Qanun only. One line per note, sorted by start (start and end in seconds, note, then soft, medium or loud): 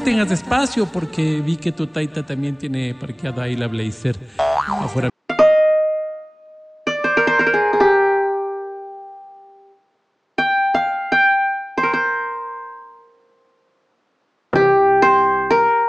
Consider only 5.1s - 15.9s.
5.29 6.18 F5 medium
5.39 6.93 D#5 medium
6.87 7.85 D5 medium
7.04 7.27 C5 medium
7.17 7.39 A#4 medium
7.27 7.40 C5 medium
7.39 7.46 A#4 medium
7.39 8.46 C5 soft
7.47 8.60 A#4 medium
7.54 7.73 G#4 medium
7.73 7.86 G#4 soft
7.80 9.69 G4 medium
10.38 11.12 G5 medium
10.74 11.63 F5 medium
11.12 11.95 G5 medium
11.78 11.93 C5 medium
11.83 12.97 A#4 medium
11.93 13.91 C5 medium
14.56 15.81 G4 medium
15.02 15.89 C5 loud
15.50 15.89 A#4 medium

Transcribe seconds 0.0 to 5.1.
tengas espacio porque vi que tu taita también tiene parqueada ahí la blazer. Afuera